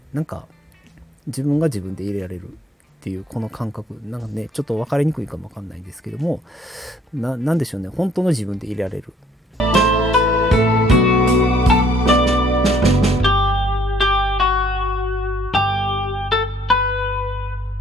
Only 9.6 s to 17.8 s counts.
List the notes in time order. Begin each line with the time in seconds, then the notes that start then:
Already playing: A1 E3 A3 B3 C4 E4 A4 D5 E5 A5 B5
9.73 A2 E3 C4 E4 C5, snare, closed hi-hat
10.13 B4, closed hi-hat
10.51 A1 A3 B3 C4 E4 A4, kick, closed hi-hat
10.89 B1 B2 F#3 A3 B3 D4 F#4 F#5 D6, kick, closed hi-hat
11.27 B3, closed hi-hat
11.66 F#3 A3 B3 D4 F#4 A4, kick, closed hi-hat
12.05 B2 F#3 A3 B3 D4 F#4 D5, snare
12.26 snare
12.64 snare
12.82 F#1 A3 B3 D4 F#4, snare
13.03 snare
13.20 G1
13.25 G4
14.01 G4
14.40 F#4
15.53 G1 G4
16.32 A4
16.70 B4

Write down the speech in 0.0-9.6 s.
なんか自分が自分で入れられるっていうこの感覚なんかねちょっと分かりにくいかもわかんないんですけども何でしょうね。本当の自分で入れられる。